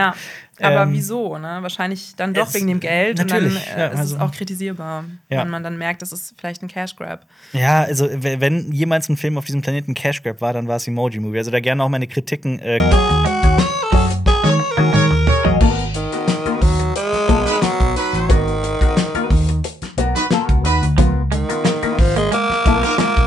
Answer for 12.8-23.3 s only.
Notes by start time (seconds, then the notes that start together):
Already playing: F#4 G#4 A#4 D#5
12.91 F#3 F#4 G#4 C#5, kick, closed hi-hat
13.09 D#2, muted clean electric guitar stroke, closed hi-hat
13.25 G#3 F#4, muted hollow-body jazz guitar stroke, closed hi-hat
13.43 D#2 F#4 G#4 C#5, kick, closed hi-hat
13.58 C#5, muted hollow-body jazz guitar stroke, snare, closed hi-hat
13.83 A4
13.92 F#2 F#3 F#4 G#4 C#5, kick, open hi-hat
14.10 muted hollow-body jazz guitar stroke, closed hi-hat
14.26 G#4, muted hollow-body jazz guitar stroke, kick, snare
14.44 D#3 G#3 G#4 A#4 C#5, muted hollow-body jazz guitar stroke, snare
14.50 C#5
14.60 muted clean electric guitar stroke
14.71 A#4
14.77 D#3 A#3 F#4 G#4 C#5, high tom
14.93 D#3 G#3 G#4 A#4 C#5, muted hollow-body jazz guitar stroke, mid tom
15.11 D#2, muted clean electric guitar stroke, muted hollow-body jazz guitar stroke
15.27 G#4 A#4 C#5, floor tom
15.45 A1 F#3 F#4 G#4 D#5, floor tom
15.61 G#1 B3 F#4 A#4, kick, crash
15.79 closed hi-hat
15.94 D#3, muted hollow-body jazz guitar stroke, closed hi-hat
16.12 B3 F#4 A#4, closed hi-hat
16.28 muted hollow-body jazz guitar stroke, snare, closed hi-hat
16.46 B3 F#4 B4, muted fingered electric bass stroke, closed hi-hat
16.61 D#2 F#3, muted hollow-body jazz guitar stroke, kick, open hi-hat
16.80 muted hollow-body jazz guitar stroke, closed hi-hat
16.96 G#3, muted hollow-body jazz guitar stroke, closed hi-hat
17.13 muted fingered electric bass stroke, muted hollow-body jazz guitar stroke, snare, closed hi-hat
17.29 B1 B3 F#4 A#4, kick, closed hi-hat
17.46 D#4 F#4 B4, muted hollow-body jazz guitar stroke, snare, closed hi-hat
17.62 F#3 B3 F#4 A#4, muted fingered electric bass stroke, snare, closed hi-hat
17.80 B1, kick, closed hi-hat
17.96 F#3 D#4 F#4 B4, muted hollow-body jazz guitar stroke, closed hi-hat
18.13 A1, muted hollow-body jazz guitar stroke, closed hi-hat
18.29 G#1 D#3 B3 F#4 A#4, kick, closed hi-hat
18.48 closed hi-hat
18.63 muted hollow-body jazz guitar stroke, closed hi-hat
18.81 B3 F#4 A#4, kick, closed hi-hat
18.97 muted hollow-body jazz guitar stroke, snare, closed hi-hat
19.14 B3 F#4 B4, muted fingered electric bass stroke, closed hi-hat
19.30 D#2, muted hollow-body jazz guitar stroke, kick, open hi-hat
19.49 muted hollow-body jazz guitar stroke, closed hi-hat
19.64 muted hollow-body jazz guitar stroke, closed hi-hat
19.82 muted fingered electric bass stroke, muted hollow-body jazz guitar stroke, snare, closed hi-hat
19.97 B1 B3 F#4 A#4, closed hi-hat
20.15 D#4 F#4 B4, muted hollow-body jazz guitar stroke, snare, closed hi-hat
20.31 A#3 F4 A4, snare, closed hi-hat
20.45 B3 F#4 A#4
20.49 C#2, kick, closed hi-hat
20.64 D#2 D#4 F#4 B4, muted hollow-body jazz guitar stroke, closed hi-hat
20.82 D2, muted hollow-body jazz guitar stroke, closed hi-hat
20.98 C#2 F3 B3 F4 A#4, kick, closed hi-hat
21.32 D#3 G#3, muted hollow-body jazz guitar stroke, closed hi-hat
21.49 B3 F4 A#4, muted clean electric guitar stroke, closed hi-hat
21.65 A#3, snare, closed hi-hat
21.83 B3 F4 B4, muted fingered electric bass stroke, muted clean electric guitar stroke, closed hi-hat
21.99 G#1 F3, muted hollow-body jazz guitar stroke, kick, open hi-hat
22.16 G#3 A#3, muted hollow-body jazz guitar stroke, closed hi-hat
22.32 G#3 A#3, muted hollow-body jazz guitar stroke, closed hi-hat
22.49 muted fingered electric bass stroke, muted hollow-body jazz guitar stroke, snare
22.65 B1 B3 F4 A#4, muted clean electric guitar stroke, kick, closed hi-hat
22.83 A#3 D#4 F4 A#4, muted hollow-body jazz guitar stroke, snare, closed hi-hat
22.98 G#3 A#3 F4 A#4, muted fingered electric bass stroke, snare, closed hi-hat
23.17 B1, kick, closed hi-hat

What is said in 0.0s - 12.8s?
Ja. Aber ähm, wieso? Ne? Wahrscheinlich dann doch wegen dem Geld natürlich, und dann äh, ja, also, ist es auch kritisierbar, ja. wenn man dann merkt, das ist vielleicht ein Cash Grab. Ja, also wenn jemals ein Film auf diesem Planeten Cash Grab war, dann war es Emoji Movie. Also da gerne auch meine Kritiken äh,